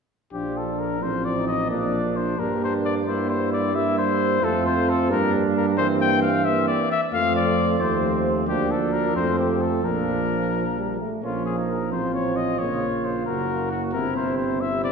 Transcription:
0.32 1.03 A#1 soft
0.32 0.98 F3 soft
0.32 0.98 D4 soft
0.32 0.97 F4 soft
0.32 0.59 G4 medium
0.57 0.81 A4 soft
0.80 1.04 A#4 medium
1.01 1.69 A1 medium
1.01 1.69 F3 soft
1.01 1.71 C4 soft
1.01 1.38 F4 soft
1.01 1.26 C5 medium
1.24 1.47 D5 medium
1.37 1.71 D#4 soft
1.47 1.70 D#5 medium
1.70 2.37 A#1 medium
1.70 2.41 F3 soft
1.70 2.38 A#3 soft
1.70 2.38 D4 soft
1.70 2.18 D5 medium
2.17 2.40 C5 medium
2.38 4.38 G2 medium
2.38 3.07 G3 medium
2.38 3.05 A#3 soft
2.38 3.09 D4 soft
2.38 2.62 A#4 medium
2.64 2.73 C5 medium
2.85 2.95 D5 medium
3.06 3.74 G3 medium
3.06 3.73 A#3 soft
3.06 3.73 E4 medium
3.06 3.29 C5 medium
3.29 3.52 C5 medium
3.53 3.77 D5 medium
3.74 4.41 G3 medium
3.74 4.41 A#3 medium
3.74 4.43 E4 medium
3.74 3.97 E5 medium
3.98 4.45 C5 medium
4.41 5.12 F2 medium
4.41 5.12 A3 medium
4.41 5.11 C4 soft
4.41 5.11 F4 medium
4.41 4.66 A4 medium
4.66 4.91 C5 medium
4.89 5.11 A4 medium
5.10 6.84 G2 medium
5.10 5.80 G3 medium
5.10 5.77 A#3 medium
5.10 5.79 D4 medium
5.10 5.33 A#4 medium
5.57 5.66 A#4 medium
5.77 6.45 E3 medium
5.77 6.28 A#3 medium
5.77 6.44 C4 medium
5.77 5.87 C5 medium
6.01 6.21 G5 medium
6.22 6.46 F5 medium
6.44 6.88 E3 medium
6.44 6.88 A#3 medium
6.44 6.87 C4 medium
6.44 6.67 E5 medium
6.67 6.89 D5 medium
6.92 7.01 E5 medium
7.11 7.76 F2 medium
7.11 7.76 F3 medium
7.11 7.76 A3 medium
7.11 7.75 C4 medium
7.11 7.35 F5 medium
7.36 7.82 D5 medium
7.78 8.49 D#2 medium
7.78 8.46 F3 medium
7.78 8.49 A3 soft
7.78 8.45 C4 medium
7.78 8.25 C5 medium
8.47 9.17 D2 medium
8.47 9.15 F3 medium
8.47 9.17 A#3 medium
8.47 9.17 D4 medium
8.47 8.73 G4 medium
8.71 8.94 A4 medium
8.92 9.15 A#4 medium
9.15 9.84 F2 soft
9.15 9.84 F3 medium
9.15 9.84 A3 soft
9.15 9.83 C4 soft
9.15 9.38 C5 medium
9.39 9.63 G4 medium
9.61 9.86 A4 medium
9.83 10.98 A#1 soft
9.83 10.48 F3 soft
9.83 10.98 A#3 soft
9.83 10.97 D4 soft
9.83 11.00 A#4 medium
10.53 10.64 F3 medium
10.76 10.99 G3 medium
11.00 11.23 A3 soft
11.23 11.94 A#1 soft
11.23 11.88 F3 soft
11.23 11.94 A#3 soft
11.23 11.60 C#4 soft
11.23 11.45 F4 medium
11.45 11.56 G#4 medium
11.58 11.94 D#4 soft
11.69 11.91 A#4 medium
11.92 12.60 A1 soft
11.92 12.59 F3 soft
11.92 12.60 C4 soft
11.92 12.59 F4 soft
11.92 12.13 C5 medium
12.13 12.38 C#5 medium
12.36 12.60 D#5 medium
12.59 13.27 A#1 soft
12.59 13.27 C#3 soft
12.59 13.27 A#3 soft
12.59 13.27 F4 soft
12.59 13.07 C#5 medium
13.05 13.25 C5 medium
13.26 13.96 F#1 soft
13.26 13.97 C#3 soft
13.26 13.97 A#3 soft
13.26 13.94 F#4 soft
13.26 13.70 A#4 medium
13.71 13.81 F#4 medium
13.92 14.91 G1 soft
13.92 14.63 C3 soft
13.92 14.62 C4 soft
13.92 14.61 E4 soft
13.92 14.16 A#4 medium
14.16 14.36 C5 medium
14.37 14.62 C5 medium
14.61 14.91 C3 soft
14.61 14.91 C4 soft
14.61 14.91 E4 soft
14.61 14.83 E5 medium
14.84 14.91 D5 medium

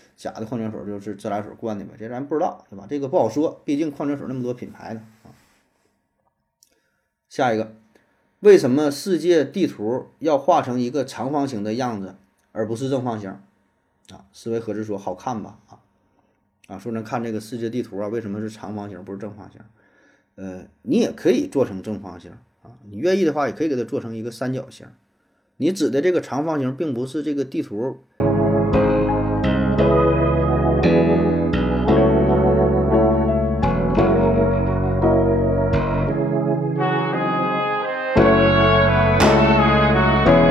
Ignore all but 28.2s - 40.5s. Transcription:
28.20 28.69 G#1 medium
28.20 28.69 G#2 soft
28.20 29.05 C#3 medium
28.20 29.05 E3 medium
28.20 28.36 G#3 medium
28.20 28.69 G#3 medium
28.20 28.37 C#4 medium
28.20 28.69 C#4 soft
28.20 28.37 E4 medium
28.20 28.70 E4 medium
28.20 29.04 G#4 medium
28.20 28.41 C#5 medium
28.72 29.39 G#1 medium
28.72 29.74 G#2 medium
28.72 29.41 G#3 medium
28.72 29.75 G#3 soft
28.72 29.42 C4 medium
28.72 29.75 C4 soft
28.72 29.42 D#4 medium
28.72 29.75 D#4 medium
28.72 29.42 C5 medium
29.08 29.74 G#5 medium
29.43 29.76 C2 medium
29.78 30.79 C#2 medium
29.78 30.79 C#3 soft
29.78 30.79 E3 soft
29.78 30.46 G#3 medium
29.78 30.80 B3 soft
29.78 30.46 C#4 medium
29.78 30.47 E4 medium
29.78 30.80 E4 medium
29.78 30.80 G#4 medium
29.78 30.44 B4 medium
29.78 30.47 B4 medium
29.78 30.80 D#5 medium
30.42 30.49 F4 medium
30.49 30.85 F#4 medium
30.82 31.49 E2 medium
30.82 31.84 E3 medium
30.82 31.30 F#3 soft
30.82 31.51 G#3 medium
30.82 31.30 G#3 soft
30.82 31.85 B3 medium
30.82 31.51 D4 medium
30.82 31.85 D4 medium
30.82 31.52 E4 soft
30.82 31.92 G#4 medium
30.82 31.52 B4 medium
31.53 31.85 B1 medium
31.86 33.59 C#2 medium
31.86 32.89 C#3 medium
31.86 32.88 F#3 soft
31.86 32.56 A3 medium
31.86 32.89 B3 soft
31.86 32.89 C#4 medium
31.86 32.56 E4 medium
31.86 33.24 E4 medium
31.86 33.24 F#4 medium
31.86 32.57 F#4 medium
31.86 33.25 A4 medium
31.86 31.96 C5 medium
31.96 32.60 C#5 medium
32.91 33.60 A3 medium
32.91 33.61 E4 medium
32.91 33.61 F#4 medium
32.91 33.61 C#5 medium
33.28 33.61 E5 medium
33.62 33.95 E1 medium
33.62 33.94 F#3 soft
33.62 33.94 B3 soft
33.62 33.94 C#4 soft
33.62 33.95 G#5 medium
33.97 35.69 F#1 medium
33.97 34.44 G#3 medium
33.97 34.65 A#3 medium
33.97 34.44 A#3 soft
33.97 34.99 C#4 medium
33.97 34.66 E4 medium
33.97 34.45 E4 medium
33.97 34.66 F#4 medium
33.97 34.70 A#4 medium
33.97 34.66 C#5 medium
34.67 35.00 F#4 medium
35.01 35.70 A#3 medium
35.01 36.03 C#4 medium
35.01 35.70 E4 medium
35.01 36.04 E4 medium
35.01 35.71 F#4 medium
35.01 36.10 A#4 medium
35.01 35.71 D#5 medium
35.73 36.05 F#1 medium
36.07 37.44 C#3 medium
36.07 37.44 E3 soft
36.07 36.54 G#3 medium
36.07 36.54 C#4 soft
36.07 36.54 E4 medium
36.07 37.44 G#4 medium
36.78 37.10 F#3 medium
36.78 37.10 F#4 medium
37.13 37.59 F#3 soft
37.13 37.83 G#3 medium
37.13 37.59 C4 soft
37.13 37.84 C4 medium
37.13 37.60 D#4 soft
37.13 38.14 D#4 medium
37.13 37.83 G#4 medium
37.84 38.18 C4 medium
37.84 38.18 C5 medium
38.15 39.18 F#1 medium
38.15 38.84 A3 medium
38.15 40.25 A3 medium
38.15 38.84 C#4 medium
38.15 38.87 C#4 medium
38.15 38.85 E4 medium
38.15 40.51 E4 medium
38.15 39.19 E4 medium
38.15 38.85 F#4 medium
38.15 39.19 A4 medium
38.15 38.24 B4 medium
38.15 38.87 C#5 loud
38.15 40.25 F#5 medium
38.15 40.51 C#6 medium
38.24 38.89 C#5 medium
38.88 39.22 B3 medium
38.88 39.22 B4 medium
39.20 40.22 C#2 loud
39.20 39.27 G#3 medium
39.20 39.89 C#4 medium
39.20 39.90 E4 medium
39.20 39.90 F#4 medium
39.20 39.90 D#5 medium
39.20 clap medium
39.25 39.58 A3 loud
39.25 39.92 A3 medium
39.25 39.58 A4 loud
39.59 39.93 G#3 medium
39.59 39.93 G#4 medium
39.93 40.25 F#3 medium
39.93 40.25 F#4 medium
40.25 40.51 E1 medium
40.25 40.51 E3 medium
40.25 40.51 G#3 medium
40.25 40.51 B3 medium
40.25 40.51 C#4 medium
40.25 40.51 E4 medium
40.25 40.51 G#4 medium
40.25 40.51 B4 medium
40.25 40.51 C#5 medium
40.25 40.51 G#5 medium

